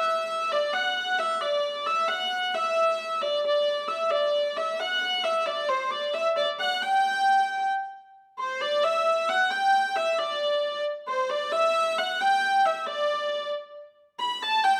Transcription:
X:1
M:6/8
L:1/8
Q:3/8=89
K:Dmix
V:1 name="Hurdy-gurdy"
e2 d f2 e | d2 e f2 e- | e2 d d2 e | d2 e f2 e |
d c d e d f | g4 z2 | z c d e2 f | g2 e d3 |
z c d e2 f | g2 e d3 | z3 b a g |]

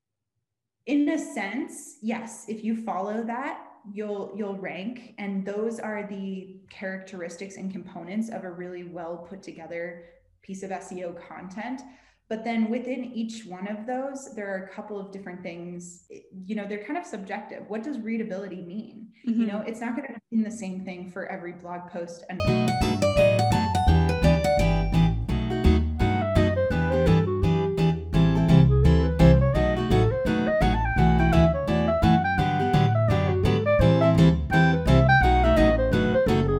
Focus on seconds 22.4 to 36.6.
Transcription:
X:1
M:4/4
L:1/16
Q:"Swing" 1/4=169
K:Bphr
V:1 name="Steel-string acoustic guitar"
^d2 f2 e2 =d2 ^d2 f2 a2 f2 | g2 B2 d2 f2 g6 z2 | z16 | z16 |
z16 | z16 | z16 | z16 |
z16 | z16 |]
V:2 name="Clarinet"
z16 | z16 | z8 f2 e2 ^d2 c2 | B2 c2 A2 F2 G6 z2 |
z6 ^G2 A2 B2 c2 ^c2 | ^d2 F2 A2 c2 B2 d2 (3f2 a2 g2 | f2 g2 e2 ^c2 d2 e2 f2 g2 | f6 e2 d2 F2 A2 d2 |
c2 e2 z4 g2 B2 e2 g2 | f2 e2 ^d2 c2 B2 c2 A2 ^G2 |]
V:3 name="Steel-string acoustic guitar"
[B,,F,A,^DF]2 z2 [B,,F,A,DF] z3 [B,,F,A,DF]2 z2 [B,,F,A,DF] z3 | [E,B,DG]2 z2 [E,B,DG] z3 [E,B,DG]2 z2 [E,B,DG] z3 | [B,,F,A,^DF]2 [A,DF]2 [B,,F,A,DF] z3 [B,,F,A,DF]2 z2 [B,,F,A,DF] z3 | [E,B,DG]2 [B,DG]2 [E,B,DG] z3 [E,B,DG]2 z2 [E,B,DG] z3 |
[E,G,CEA]2 [CEA]2 [E,G,CEA] z3 [E,G,CEA]2 z2 [E,G,CEA] z3 | [B,,F,A,^DF]2 [A,DF]2 [B,,F,A,DF] z3 [B,,F,A,DF]2 z2 [B,,F,A,DF] z3 | [B,,E,A,EF]2 [A,EF]2 [B,,E,A,EF] z3 [B,,E,A,EF]2 z2 [B,,E,A,EF] z3 | [D,F,B,DG]2 [B,DG]2 [D,F,B,DG] z3 [D,F,B,DG]2 z2 [D,F,B,DG] z3 |
[E,G,CEA]2 [CEA]2 [E,G,CEA] z3 [E,G,CEA]2 z2 [E,G,CEA] z3 | [B,,F,A,^DF]2 [A,DF]2 [B,,F,A,DF] z3 [B,,F,A,DF]2 z2 [B,,F,A,DF] z3 |]
V:4 name="Upright bass" clef=bass
B,,4 G,,4 A,,4 F,,4 | E,,4 D,,4 G,,,4 A,,,4 | B,,,4 ^D,,4 G,,4 F,,4 | E,,4 G,,4 F,,4 E,,4 |
A,,,4 C,,4 D,,4 C,,4 | B,,,4 A,,,2 z2 F,,,2 z2 A,,,4 | B,,,4 D,,4 E,,4 F,,4 | G,,4 A,,4 F,,4 ^G,,4 |
A,,4 D,,4 E,,4 C,,4 | B,,,4 A,,,4 G,,,2 z2 F,,,4 |]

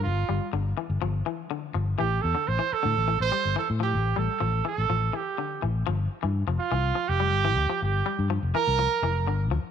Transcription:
X:1
M:4/4
L:1/16
Q:1/4=124
K:Gdor
V:1 name="Trumpet"
F4 z12 | G2 A2 c2 A4 c3 A2 G- | G2 A4 A4 G4 z2 | z6 F4 G6 |
G4 z2 B8 z2 |]
V:2 name="Clean electric guitar" clef=bass
F, z G,2 D,2 E,2 F,2 E,2 D,2 F,2 | E,2 z D,2 E,2 D,2 E,2 G,2 E,2 F,- | F, z G,2 F,2 E,2 F,2 E,2 D,2 E,2 | F,2 z E,2 F,2 E,2 F,2 G,2 E,2 F,- |
F, z G,2 F,2 E,2 F,2 E,2 D,2 F,2 |]
V:3 name="Fingered electric bass" clef=bass
G,,,2 G,,, z G,,,2 z G,,, G,,,2 z4 G,,,2 | A,,,2 E,, z A,,, z2 A,, A,,,2 A,,, z G,,, z A,,2 | A,,,2 A,,, z A,,,2 z A,,, A,,,2 z4 A,,,2 | G,,,2 z G,,2 F,,, z C,,2 z F,,,2 G,,,2 D,, z |
G,,,2 z G,,2 F,,, z C,,2 z F,,,2 G,,,2 D,, z |]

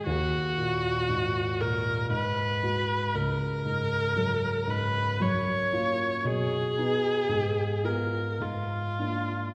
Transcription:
X:1
M:3/4
L:1/8
Q:1/4=58
K:Ebm
V:1 name="Viola"
G3 B c2 | B3 c d2 | A3 B F2 |]
V:2 name="Grand piano" clef=bass
E,, B,, A,, B,, A,, [A,G] | D,, A,, G,, A,, G,, [B,F] | =B,, [=B,^D] A,, [CF] A,, [_B,=D] |]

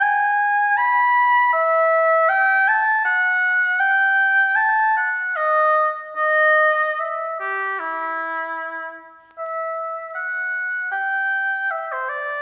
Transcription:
X:1
M:4/4
L:1/16
Q:1/4=78
K:Em
V:1 name="Oboe"
^g4 b4 e4 =g2 a2 | f4 g4 a2 f2 ^d3 z | ^d4 e2 G2 E6 z2 | e4 f4 g4 e c d2 |]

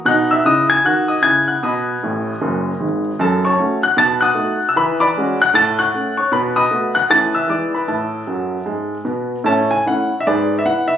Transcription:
X:1
M:4/4
L:1/16
Q:"Swing" 1/4=153
K:Bmix
V:1 name="Upright piano"
[ff']2 [ee']2 [dd']2 [gg']2 [ff']2 [dd']2 [gg']2 [ff']2 | [dbd']12- [dbd']2 z2 | [K:A] [Aa]2 [cac']4 [ff']2 [aa']2 [f^d'f']4- [fd'f'] e' | [Bb]2 [dbd']4 [ff']2 [aa']2 [fc'f']4 [cc']2 |
[Bb]2 [^db^d']4 [ff']2 [aa']2 [ee']2 [=d=d']2 [Bb]2 | [Aea]12 z4 | [cea]2 g2 f3 e [GBd]3 e f2 e2 |]
V:2 name="Upright piano"
[B,,D]4 [C,E]4 [D,F]4 [C,E]4 | B,,4 [A,,,A,,]4 [F,,,F,,]4 [G,,,G,,]4 | [K:A] F,,4 [A,CF]4 B,,4 [A,^DF]4 | E,4 [G,CF]4 A,,4 [A,CA]4 |
B,,4 [A,B,F]4 [E,A,CE]4 [E,G,B,E]4 | A,,4 [F,,F,]4 [G,,G,]4 [B,,B,]4 | [A,,C]4 [A,CE]4 G,,4 [B,E]4 |]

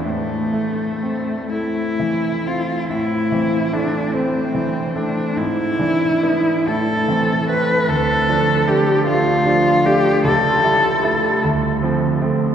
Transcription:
X:1
M:6/8
L:1/8
Q:3/8=49
K:Am
V:1 name="Cello"
A,3 E2 F | E2 D C2 D | E3 A2 B | A2 G F2 G |
A3 z3 |]
V:2 name="Grand piano"
A,, A, C A, E, C | A,, [E,C] [A,C] [A,C] [E,C] [A,C] | ^G,, [E,D] [B,D] A,, [E,C] [A,C] | D,, [F,D] [A,D] [A,D] [F,D] [A,D] |
^C,, [G,E] [A,E] D,, [F,=C] [A,C] |]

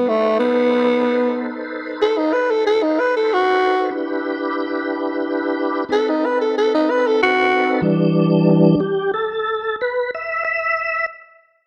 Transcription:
X:1
M:12/8
L:1/16
Q:3/8=62
K:Em
V:1 name="Tenor saxophone"
A,2 B,8 z2 A ^D B A A D B A F4 | z12 A ^D B A A D B A F4 | z24 |]
V:2 name="Tonewheel organ"
[^DABc]24 | [DEGB]12 [C^DAB]12 | z4 D2 G2 A4 B2 e2 e4 z4 |]
V:3 name="Tonewheel organ" clef=bass
z24 | z24 | [E,G,D]6 z16 z2 |]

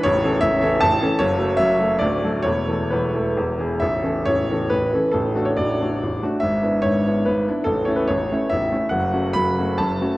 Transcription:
X:1
M:3/4
L:1/16
Q:1/4=141
K:A
V:1 name="Grand piano"
c4 e4 a4 | c4 e4 d4 | c4 B4 z4 | e4 c4 B4 |
A3 c d6 z2 | e4 c4 B4 | A2 c B c4 e4 | f4 b4 a4 |]
V:2 name="Grand piano" clef=bass
[A,,,,A,,,]2 [E,CA]2 [A,,,,A,,,]2 [E,CA]2 [A,,,,A,,,]2 [E,CA]2 | [F,,,F,,]2 [F,A,A]2 [F,,,F,,]2 [F,A,A]2 [D,,,D,,]2 [F,A,A]2 | [E,,,E,,]2 [E,A,A]2 [E,,,E,,]2 [E,A,A]2 [E,,,E,,]2 [E,B,G]2 | [A,,,,A,,,]2 [E,CA]2 [A,,,,A,,,]2 [E,CA]2 [A,,,,A,,,]2 [E,CA]2 |
[A,,,,A,,,]2 [A,DF]2 [A,,,,A,,,]2 [A,DF]2 [A,,,,A,,,]2 [A,DF]2 | [G,,,G,,]2 [B,DE]2 [G,,,G,,]2 [B,DE]2 [G,,,G,,]2 [B,DE]2 | [A,,,,A,,,]2 [A,CE]2 [A,,,,A,,,]2 [A,CE]2 [A,,,,A,,,]2 [A,CE]2 | [F,,,F,,]2 [A,CF]2 [F,,,F,,]2 [A,CF]2 [F,,,F,,]2 [A,CF]2 |]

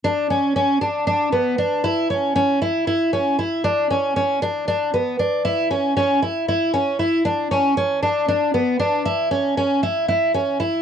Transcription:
X:1
M:7/8
L:1/8
Q:1/4=117
K:Bm
V:1 name="Twelve-string acoustic guitar"
D C C D D B, D | E C C E E C E | D C C D D B, D | E C C E E C E |
D C C D D B, D | E C C E E C E |]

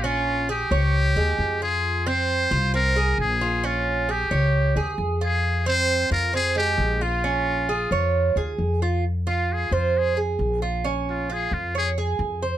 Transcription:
X:1
M:4/4
L:1/8
Q:1/4=133
K:Fm
V:1 name="Muted trumpet"
F2 G4- G A- | A c3 B2 A2 | F2 G4 z A- | A c2 B A G2 F- |
F6 z2 | z F A F A z3 | z F A F A z3 |]
V:2 name="Cuban tres"
D2 A d2 A,2 F- | F C2 F C A2 F | D2 A d2 A2 F- | F C2 F C A,2 F |
D2 A d2 A2 F | z F2 c2 A2 F | D2 F2 d A2 c |]
V:3 name="Upright bass" clef=bass
B,,,3 D,,2 E,, F,,2- | F,,3 C,,3 B,,,2- | B,,,3 D,,2 E,, F,,2- | F,,3 F,,3 B,,,2- |
B,,,3 F,,2 E,, F,,2- | F,,3 F,,3 B,,,2- | B,,,3 F,,3 F,,2 |]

